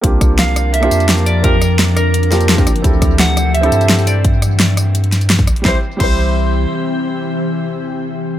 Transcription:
<<
  \new Staff \with { instrumentName = "Clean electric guitar" } { \time 4/4 \key c \mixolydian \tempo 4 = 171 r4 f''4 e''4 r8 d''8 | bes'4 r8 bes'2 r8 | r4 fis''4 e''4 r8 d''8 | r1 |
c''8 r8 c''2.~ | c''1 | }
  \new Staff \with { instrumentName = "Felt piano" } { \time 4/4 \key c \mixolydian <bes c' d' f' g'>2~ <bes c' d' f' g'>16 <bes c' d' f' g'>4.~ <bes c' d' f' g'>16 | <bes c' d' f' g'>16 r2 r16 <bes c' d' f' g'>8. <bes c' d' f' g'>16 r8 | <c' d' e' g' a'>2~ <c' d' e' g' a'>16 <c' d' e' g' a'>4.~ <c' d' e' g' a'>16 | r1 |
<g c' e' g' c''>16 r8. <g c' e' g' c''>2.~ | <g c' e' g' c''>1 | }
  \new Staff \with { instrumentName = "Ambient pad" } { \time 4/4 \key c \mixolydian <f d' bes'>1~ | <f d' bes'>1 | <e c' g'>1 | r1 |
<e c' g'>1~ | <e c' g'>1 | }
  \new Staff \with { instrumentName = "Sub bass" } { \clef bass \time 4/4 \key c \mixolydian c,2~ c,8 f,4.~ | f,2.~ f,8 g,,8 | d,2~ d,8 g,4.~ | g,2.~ g,8 a,,8 |
c,8 r8 c,2 r4 | r1 | }
  \new DrumStaff \with { instrumentName = "Drums" } \drummode { \time 4/4 <hh bd>8 <hh bd ss tamb>8 <hh sn tamb>8 <hh ss tamb>8 hh16 <hh ss>16 <hh tamb>16 <hh tamb>16 <hh sn>16 tamb16 <hh tamb>8 | <hh bd>8 <hh ss tamb>8 <hh sn tamb>8 <hh ss tamb>8 hh16 hh16 <hh sn tamb>16 <hh tamb>16 <hh sn>16 <bd tamb>16 <hh ss tamb>16 hh16 | <hh bd>8 <hh bd ss tamb>8 <hh sn tamb>8 <hh ss tamb>8 hh16 <hh ss>16 <hh tamb>16 <hh tamb>16 <hh sn>16 tamb16 <hh tamb>8 | <hh bd>8 <hh ss tamb>8 <hh sn tamb>8 <hh ss tamb>8 hh16 hh16 <hh sn tamb>16 <hh tamb>16 <hh sn>16 <bd tamb>16 <hh ss tamb>16 hh16 |
<bd sn>4 <cymc bd>4 r4 r4 | r4 r4 r4 r4 | }
>>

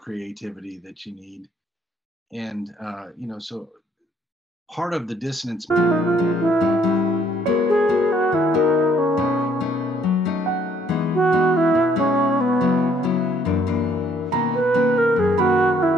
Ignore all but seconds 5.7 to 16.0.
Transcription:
<<
  \new Staff \with { instrumentName = "Grand piano" } { \time 4/4 \key ces \major \tempo 4 = 140 r1 | des''2 aes''2 | r2. fis''4~ | fis''8 r2. r8 |
r1 | ais''2 r8 b''4. | }
  \new Staff \with { instrumentName = "Alto flute" } { \time 4/4 \key ces \major \tuplet 3/2 { f'8 ees'8 f'8~ } f'8 fes'2 r8 | r8 aes'4 ges'8 fes'8 ees'4 des'8~ | des'4 r2. | r8 ges'4 e'4 des'4 b8~ |
b4 r2. | r8 b'4 ais'8 aes'8 fis'4 fes'8 | }
  \new Staff \with { instrumentName = "Nylon-string guitar" } { \time 4/4 \key ces \major << { <f aes des'>4 <f aes des'>8 r8 <g cis' dis'>8 <g cis'>4. | <ces' ges' bes'>4 <ces' ges' bes'>4. <ces' ges' bes'>4. | <a cis' dis'>8 r8 <a cis' dis'>4 r8 <a cis' dis'>4. | <gis b dis'>8 r8 <gis b dis'>4 r8 <gis b dis'>4. |
<ges ces' fes'>8 r8 <ges ces' fes'>4 <fes bes d'>8 <fes bes d'>4. | <dis ais cis'>8 r8 <dis ais cis'>4. <dis ais cis'>4. | } \\ { bes,2 a,2 | aes2 ees2 | b,2 fis2 | e2 b,2 |
des2 ges,2 | b,2 fis,2 | } >> }
>>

